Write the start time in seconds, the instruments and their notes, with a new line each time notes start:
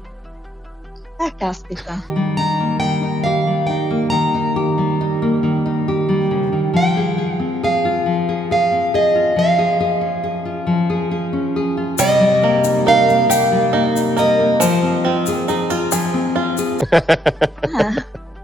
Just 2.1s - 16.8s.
Already playing: nylon-string guitar D#3 D#4 G4, steel-string acoustic guitar G5
2.16 nylon-string guitar G3
2.37 nylon-string guitar D#4, steel-string acoustic guitar A#5
2.60 nylon-string guitar A#3
2.80 nylon-string guitar D#3, steel-string acoustic guitar G5
3.03 nylon-string guitar D#4
3.24 nylon-string guitar G4, steel-string acoustic guitar F5
3.47 nylon-string guitar G3
3.67 nylon-string guitar D#4, steel-string acoustic guitar G5
3.91 nylon-string guitar A#3
4.10 nylon-string guitar D#3, steel-string acoustic guitar A#5
4.34 nylon-string guitar D#4
4.56 nylon-string guitar G4
4.78 nylon-string guitar G3
5.01 nylon-string guitar D#4
5.22 nylon-string guitar A#3
5.43 nylon-string guitar D#3
5.66 nylon-string guitar D#4
5.88 nylon-string guitar G4
6.09 nylon-string guitar G3
6.31 nylon-string guitar C#3
6.52 nylon-string guitar D#3
6.73 nylon-string guitar F3, steel-string acoustic guitar G5
6.97 nylon-string guitar G#4
7.18 nylon-string guitar G#4
7.36 steel-string acoustic guitar F5
7.40 nylon-string guitar C4
7.63 nylon-string guitar G#4, steel-string acoustic guitar F5
7.85 nylon-string guitar F4
8.06 nylon-string guitar F3
8.29 nylon-string guitar G#4
8.51 nylon-string guitar G#4, steel-string acoustic guitar F5
8.72 nylon-string guitar C4
8.94 nylon-string guitar G#4, steel-string acoustic guitar D#5
9.15 nylon-string guitar F4
9.36 nylon-string guitar F3, steel-string acoustic guitar F5
9.59 nylon-string guitar G#4
9.80 nylon-string guitar G#4
10.01 nylon-string guitar C#4
10.24 nylon-string guitar G#4
10.45 nylon-string guitar F4
10.67 nylon-string guitar F3
10.90 nylon-string guitar G#4
11.11 nylon-string guitar G#4
11.33 nylon-string guitar C#4
11.56 nylon-string guitar G#4
11.77 nylon-string guitar F4
11.98 nylon-string guitar C3, five-string banjo G3, steel-string acoustic guitar D#5, shaker
12.20 nylon-string guitar G3
12.42 nylon-string guitar A#3, five-string banjo A#3
12.64 nylon-string guitar D#4, shaker
12.86 five-string banjo D#4, nylon-string guitar A#4, steel-string acoustic guitar F5, shaker
13.09 nylon-string guitar A#3, shaker
13.29 nylon-string guitar C3, five-string banjo G4, shaker
13.52 nylon-string guitar G3
13.73 nylon-string guitar A#3, five-string banjo D#4
13.96 nylon-string guitar D#4, shaker
14.17 five-string banjo A#3, nylon-string guitar A#4, steel-string acoustic guitar D#5, shaker
14.40 nylon-string guitar A#3
14.60 five-string banjo F3, nylon-string guitar F3, steel-string acoustic guitar C5, shaker
14.83 nylon-string guitar C4
15.05 five-string banjo C4, nylon-string guitar F4
15.26 nylon-string guitar G#4, shaker
15.48 five-string banjo D#4, nylon-string guitar G#4, shaker
15.70 five-string banjo F4, nylon-string guitar F4, shaker
15.92 nylon-string guitar F3, five-string banjo G#4, shaker
16.14 nylon-string guitar C4
16.36 five-string banjo F4, nylon-string guitar F4
16.57 nylon-string guitar G#4, shaker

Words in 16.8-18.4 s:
Eh.